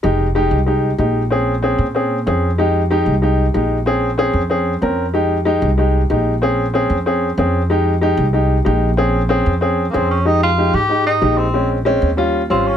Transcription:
<<
  \new Staff \with { instrumentName = "Grand piano" } { \time 4/4 \key f \minor \tempo 4 = 188 <aes ees' g'>8 r8 <aes ees' g'>8 r8 <aes ees' g'>8 r8 <aes ees' g'>8 r8 | <c' des' aes'>8 r8 <c' des' aes'>8 r8 <c' des' aes'>8 r8 <c' des' aes'>8 r8 | <aes ees' g'>8 r8 <aes ees' g'>8 r8 <aes ees' g'>8 r8 <aes ees' g'>8 r8 | <c' des' aes'>8 r8 <c' des' aes'>8 r8 <c' des' aes'>8 r8 <c' des' bes'>8 r8 |
<aes ees' g'>8 r8 <aes ees' g'>8 r8 <aes ees' g'>8 r8 <aes ees' g'>8 r8 | <c' des' aes'>8 r8 <c' des' aes'>8 r8 <c' des' aes'>8 r8 <c' des' aes'>8 r8 | <aes ees' g'>8 r8 <aes ees' g'>8 r8 <aes ees' g'>8 r8 <aes ees' g'>8 r8 | <c' des' aes'>8 r8 <c' des' aes'>8 r8 <c' des' aes'>8 r8 <c' des' aes'>8 r8 |
<aes ees' g'>8 r8 <aes ees' g'>8 r8 <aes ees' g'>8 r8 <aes ees' g'>8 r8 | <aes c' des'>8 r8 <aes c' des'>8 r8 <g des' f'>8 r8 <g des' f'>8 r8 | }
  \new Staff \with { instrumentName = "Tenor saxophone" } { \time 4/4 \key f \minor r1 | r1 | r1 | r1 |
r1 | r1 | r1 | r2 r8. r32 bes32 c'8 des'8 |
ees'8 f'4 g'4 ees'4 c'8~ | c'8 r2 r8 c'8 des'8 | }
  \new Staff \with { instrumentName = "Upright bass" } { \clef bass \time 4/4 \key f \minor f,,4. c,4. bes,,4~ | bes,,4. bes,4. f,4~ | f,4. c,4. bes,,4~ | bes,,4. f,4. f,4~ |
f,4. c,4. bes,,4~ | bes,,4. f,4. f,4~ | f,4. c,4. bes,,4~ | bes,,4. f,4. f,4~ |
f,4. aes,4. bes,,4~ | bes,,4. ees,4. aes,,4 | }
>>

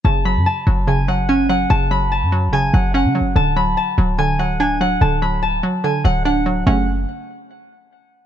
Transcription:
<<
  \new Staff \with { instrumentName = "Harp" } { \time 4/4 \key fis \minor \tempo 4 = 145 a''8 b''8 a''4 gis''8 fis''8 gis''8 fis''8 | a''8 b''8 a''4 gis''8 fis''8 fis''4 | a''8 b''8 a''4 gis''8 fis''8 gis''8 fis''8 | a''8 b''8 a''4 gis''8 fis''8 fis''4 |
fis''8 r2. r8 | }
  \new Staff \with { instrumentName = "Synth pluck" } { \clef bass \time 4/4 \key fis \minor cis8 fis4 fis8 cis8 fis8 cis'8 fis8 | cis8 fis4 fis8 cis8 fis8 cis'8 fis8 | d8 fis4 fis8 d8 fis8 d'8 fis8 | d8 fis4 fis8 d8 fis8 d'8 fis8 |
<cis fis a cis'>8 r2. r8 | }
  \new Staff \with { instrumentName = "808-style bass" } { \clef bass \time 4/4 \key fis \minor fis,,8. fis,16 r8 fis,,2~ fis,,8 | fis,,4~ fis,,16 fis,8~ fis,32 fis,,8~ fis,,32 fis,,8. cis16. fis,,16. | d,,4 r8 d,,2~ d,,8 | d,,4. r4 d,,4. |
fis,,4 r2. | }
>>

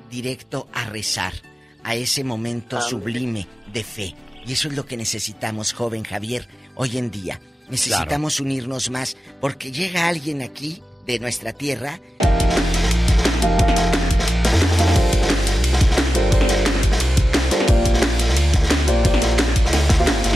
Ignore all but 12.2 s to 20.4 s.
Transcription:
<<
  \new Staff \with { instrumentName = "Felt piano" } { \time 4/4 \key g \minor \tempo 4 = 176 <f ees' g' bes' f''>2.~ <f ees' g' bes' f''>8 <f ees' g' bes' f''>8 | <f ees' g' bes' f''>2.~ <f ees' g' bes' f''>8 <f ees' g' bes' f''>8 | <g d' f' a' bes' c''>2.~ <g d' f' a' bes' c''>8 <g d' f' a' bes' c''>8 | <g d' f' a' bes' c''>2.~ <g d' f' a' bes' c''>8 <g d' f' a' bes' c''>8 |
<bes f' g' c'' d''>2.~ <bes f' g' c'' d''>8 <bes f' g' c'' d''>8 | <bes f' g' c'' d''>2~ <bes f' g' c'' d''>8. <bes f' g' c'' f''>16 r4 | }
  \new Staff \with { instrumentName = "Sub bass" } { \clef bass \time 4/4 \key g \minor f,,4.~ f,,16 bes,,4.~ bes,,16 f,,8~ | f,,4.~ f,,16 bes,,4 f,4~ f,16 | g,,4.~ g,,16 c,4.~ c,16 g,,8~ | g,,4.~ g,,16 c,4.~ c,16 r8 |
bes,,4.~ bes,,16 d,4.~ d,16 bes,,8~ | bes,,4.~ bes,,16 d,4~ d,16 g,,8 g,,8 | }
  \new DrumStaff \with { instrumentName = "Drums" } \drummode { \time 4/4 <hh bd cymr>8 <hh bd cymr>16 sn16 <hh hho sn>8 <hh cymr sn>16 sn16 <hh cymr>8 <hh bd cymr sn>16 sn16 <hh cymr sn>16 sn16 <hh cymr>8 | <hh bd cymr>16 sn16 <hh cymr sn>8 <hh cymr sn>16 sn16 <hh bd cymr>16 sn16 <hh cymr>8 <hh hho sn>16 <hho sn>16 <hh hho sn>16 <hho sn>16 <hh hho sn>16 <hho sn>16 | <hh bd cymr>8 <hh bd cymr>16 sn16 <hh hho cymr sn>8 <hh cymr sn>8 <hh cymr>16 sn16 <hh bd cymr sn>16 sn16 <hh cymr sn>16 sn16 <hh cymr>8 | <hh bd cymr>16 sn16 <hh cymr sn>8 <hh cymr sn>16 sn16 <hh bd cymr>16 sn16 <hh cymr>8 <hh bd cymr>8 <hh cymr sn>16 sn16 <hh cymr sn>16 <cymr sn>16 |
<hh bd cymr>8 <hh bd cymr>16 sn16 <hh hho cymr sn>8 <hh cymr sn>16 sn16 <hh cymr>8 <hh bd cymr sn>16 sn16 <hh cymr sn>16 sn16 <hh cymr>8 | <hh bd cymr>16 sn16 <hh cymr sn>8 <hh cymr sn>16 sn16 <hh bd cymr>16 sn16 <hh hho cymr sn>8 <hh hho bd sn>8 <hh cymr sn>16 sn16 <hh cymr sn>8 | }
>>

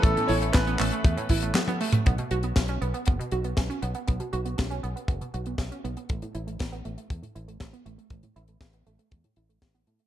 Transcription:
<<
  \new Staff \with { instrumentName = "Grand piano" } { \time 4/4 \key a \mixolydian \tempo 4 = 119 a'8 cis''8 b'2~ b'8 r8 | r1 | r1 | r1 |
r1 | }
  \new Staff \with { instrumentName = "String section" } { \time 4/4 \key a \mixolydian <e a b cis' a'>1 | r1 | r1 | r1 |
r1 | }
  \new Staff \with { instrumentName = "Synth arpeggio sound" } { \time 4/4 \key a \mixolydian a16 a,16 e'16 a16 b16 b16 a16 a16 a16 a,16 e'16 a16 b16 b16 a16 a16 | b16 b,16 fis'16 b16 cis'16 cis'16 b16 b16 b16 b,16 fis'16 b16 cis'16 cis'16 b16 b16 | b16 b,16 fis'16 b16 cis'16 cis'16 b16 b16 b16 b,16 fis'16 b16 cis'16 cis'16 b16 b16 | a16 a,16 e'16 a16 b16 b16 a16 a16 a16 a,16 e'16 a16 b16 b16 a16 a16 |
a16 a,16 e'16 a16 b16 b16 a16 a16 a16 a,16 e'16 a16 b16 b16 a16 a16 | }
  \new Staff \with { instrumentName = "Fingered electric bass" } { \clef bass \time 4/4 \key a \mixolydian a,,8 a,,8 a,,8 a,,8 e,8 a,,8 r4 | b,,8 b,,8 b,,8 b,,8 fis,,8 b,,8 b,,8 b,,8 | b,,8 b,,8 b,,8 b,,8 fis,,8 b,,8 b,,8 b,,8 | a,,8 a,,8 a,,8 a,,8 e,8 a,,8 a,,8 a,,8 |
a,,8 a,,8 a,,8 a,,8 e,8 a,,8 a,,8 a,8 | }
  \new DrumStaff \with { instrumentName = "Drums" } \drummode { \time 4/4 <hh bd>16 hh16 hho16 hh16 <hc hh bd sn>16 hh16 <hc hho>16 hh16 <hh bd>16 hh16 <hho bd>16 hh16 <hc hh sn tommh>16 <hh tommh>16 hho16 <hh toml>16 | <hh bd>16 hh16 hh16 hh16 <hh bd sn>16 hh16 hh16 hh16 <hh bd>16 hh16 hh16 hh16 <hh bd sn>16 hh16 hh16 hh16 | <hh bd>16 hh16 hh16 hh16 <hh bd sn>16 hh16 hh16 hh16 <hh bd>16 hh16 hh16 hh16 <hh bd sn>16 hh16 hh16 hh16 | <hh bd>16 hh16 hh16 hh16 <hh bd sn>16 hh16 hh16 hh16 <hh bd>16 hh16 hh16 hh16 <hh bd sn>16 hh16 hh16 hh16 |
<hh bd>16 hh16 hh16 hh16 <hh bd sn>16 hh16 hh16 hh16 <hh bd>16 hh16 hh16 hh16 <hh bd sn>16 hh16 hh16 hh16 | }
>>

